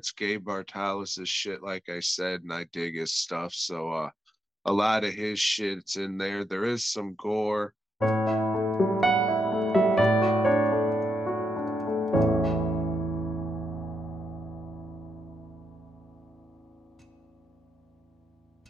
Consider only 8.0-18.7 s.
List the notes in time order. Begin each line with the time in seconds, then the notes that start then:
8.00 A2 C#5
8.27 E4
8.54 A3
8.80 G3
9.03 F#5
9.28 E4
9.52 A3
9.75 G3 E5
9.97 A2 D5
10.22 F#4
10.45 D4 C#5
10.72 A3
11.26 F#4
11.56 D4
11.87 A3
12.13 A1 E2 E3 A3 C#4 E4 C#5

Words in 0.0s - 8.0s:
It's Gabe Bartalos' shit, like I said, and I dig his stuff. So, uh, a lot of his shit's in there. There is some gore.